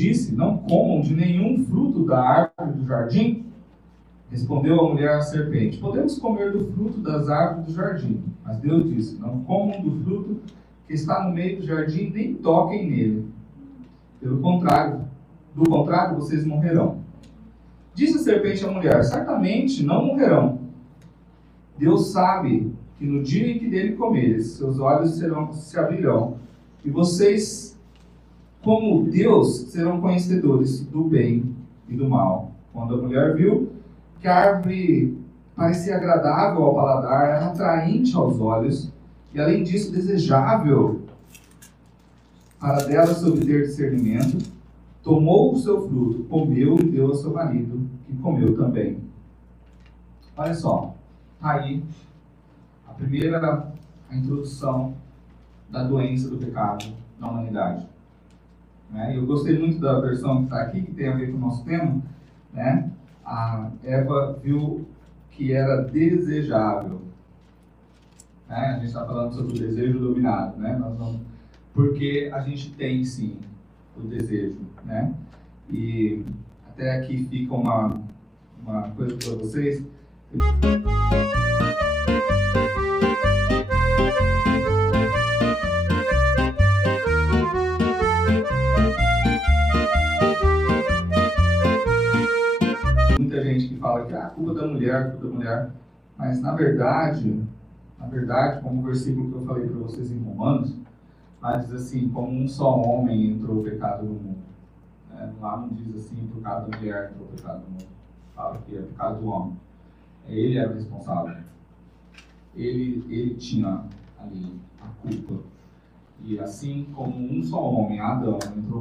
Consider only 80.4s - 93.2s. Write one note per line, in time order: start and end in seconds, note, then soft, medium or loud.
80.40 80.67 C#2 medium
80.62 80.72 G#3 medium
80.62 80.72 C#4 soft
80.62 80.72 F4 medium
80.62 80.74 C#5 medium
80.85 81.16 G#1 medium
80.85 81.12 G#4 medium
81.11 81.21 G#3 soft
81.11 81.21 C#4 soft
81.11 81.21 F4 medium
81.11 81.32 C#5 medium
81.32 81.65 A#1 medium
81.32 81.59 D5 medium
81.60 81.69 A#3 soft
81.60 81.69 D4 soft
81.60 81.69 F4 medium
81.60 81.82 D#5 medium
81.80 82.12 D2 medium
81.80 82.04 D5 medium
82.06 82.17 A#3 medium
82.06 82.17 D4 medium
82.06 82.17 F4 medium
82.06 82.29 C5 medium
82.28 82.60 G1 medium
82.28 82.52 D5 medium
82.54 82.64 A#3 medium
82.54 82.64 D4 soft
82.54 82.64 G4 medium
82.54 82.76 C5 medium
82.76 83.07 D2 medium
82.76 83.02 G4 medium
83.01 83.11 A#3 medium
83.01 83.11 D4 medium
83.01 83.11 G4 medium
83.01 83.24 C5 medium
83.23 83.55 G1 medium
83.23 83.47 D5 medium
83.48 83.59 C4 medium
83.48 83.59 D#4 soft
83.48 83.59 G4 medium
83.48 83.58 D#5 medium
83.70 84.02 E1 medium
83.70 84.08 C5 medium
83.98 84.07 C4 medium
83.98 84.07 D#4 medium
83.98 84.07 G4 medium
84.07 84.18 D5 medium
84.16 84.36 F1 medium
84.16 84.67 C5 medium
84.45 84.65 F1 medium
84.45 84.55 A3 medium
84.45 84.55 C4 medium
84.45 84.55 F4 medium
84.65 84.90 G1 medium
84.65 84.90 A4 medium
84.92 85.13 A1 medium
84.92 85.03 A3 medium
84.92 85.03 C4 soft
84.92 85.03 F4 medium
84.92 85.15 C5 medium
85.13 85.46 A#1 medium
85.13 85.41 D5 medium
85.40 85.51 A#3 medium
85.40 85.51 D4 medium
85.40 85.51 F4 medium
85.40 85.64 D#5 medium
85.61 85.94 F2 medium
85.61 85.86 D5 medium
85.88 85.99 A#3 medium
85.88 85.99 D4 medium
85.88 85.99 F4 medium
85.88 86.11 C5 medium
86.08 86.42 C2 medium
86.08 86.33 D5 medium
86.35 86.47 C4 medium
86.35 86.47 D#4 medium
86.35 86.47 G4 medium
86.35 86.45 C5 medium
86.58 86.90 G2 medium
86.58 86.85 D5 medium
86.83 86.94 C4 medium
86.83 86.94 D#4 medium
86.83 86.95 G4 medium
86.83 87.04 C5 medium
87.04 87.37 D#2 medium
87.04 87.32 A#4 medium
87.29 87.42 A#3 medium
87.29 87.42 D#4 soft
87.29 87.40 F#4 medium
87.29 87.42 F#4 medium
87.41 87.51 F4 medium
87.53 87.85 E2 medium
87.53 87.76 F#4 medium
87.78 87.89 A#3 medium
87.78 87.89 D#4 medium
87.78 88.01 F#4 medium
87.78 87.89 F#4 medium
88.00 88.33 F2 medium
88.00 88.28 A4 loud
88.25 88.37 A3 medium
88.25 88.38 C4 medium
88.25 88.38 F4 medium
88.25 88.42 C5 medium
88.43 88.49 D5 medium
88.48 88.82 C2 medium
88.48 88.76 C5 medium
88.74 88.86 A3 medium
88.74 88.86 C4 soft
88.74 88.86 F4 medium
88.74 88.95 D#5 medium
88.97 89.30 A#1 medium
88.97 89.22 F5 loud
89.23 89.35 A#3 medium
89.23 89.35 D4 medium
89.23 89.35 F4 medium
89.23 89.46 G5 medium
89.43 89.72 F5 medium
89.47 89.78 D2 medium
89.69 89.93 D#5 medium
89.74 89.83 A#3 medium
89.74 89.83 D4 medium
89.74 89.83 F4 medium
89.92 90.26 D#2 medium
89.92 90.17 F5 loud
90.18 90.30 A#3 medium
90.18 90.30 D#4 medium
90.18 90.31 G4 medium
90.18 90.42 D#5 loud
90.41 90.74 D#2 medium
90.41 90.68 G4 medium
90.65 90.78 A#3 medium
90.65 90.78 D#4 medium
90.65 90.78 G4 medium
90.65 90.87 C5 medium
90.87 91.21 F2 medium
90.87 90.99 D5 loud
91.12 91.34 D#5 loud
91.16 91.26 A#3 medium
91.16 91.26 D4 soft
91.16 91.26 F4 medium
91.35 91.69 F2 medium
91.35 91.63 D5 medium
91.61 91.74 A3 medium
91.61 91.74 C4 medium
91.61 91.74 F4 medium
91.61 91.83 C5 medium
91.85 92.17 A#1 medium
91.85 92.56 A#4 loud
92.13 92.23 A#3 medium
92.13 92.23 D4 soft
92.13 92.23 F4 medium
92.61 92.71 A#3 medium
92.61 92.71 D4 medium
92.61 92.71 F4 medium
92.61 92.72 C5 medium
92.72 92.82 A#4 medium
92.83 93.15 C2 medium
92.83 92.89 D5 medium
92.97 93.17 D#5 medium
93.09 93.17 G3 medium
93.09 93.17 C4 medium
93.09 93.17 D#4 medium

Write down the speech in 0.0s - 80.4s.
disse? Não comam de nenhum fruto da árvore do jardim? Respondeu a mulher à serpente: Podemos comer do fruto das árvores do jardim. Mas Deus disse: Não comam do fruto que está no meio do jardim, nem toquem nele. Pelo contrário, do contrário, vocês morrerão. Disse a serpente à mulher: Certamente não morrerão. Deus sabe que no dia em que dele comeres, seus olhos serão, se abrirão, e vocês, como Deus, serão conhecedores do bem e do mal. Quando a mulher viu que a árvore parecia agradável ao paladar, era atraente aos olhos, e além disso, desejável para dela se obter discernimento, tomou o seu fruto, comeu e deu ao seu marido, que comeu também. Olha só, tá aí a primeira a introdução da doença do pecado na humanidade. Né? Eu gostei muito da versão que está aqui, que tem a ver com o nosso tema. Né? A Eva viu que era desejável. Né? A gente está falando sobre o desejo dominado. Né? Nós vamos... Porque a gente tem sim o desejo. Né? E até aqui fica uma, uma coisa para vocês. Tem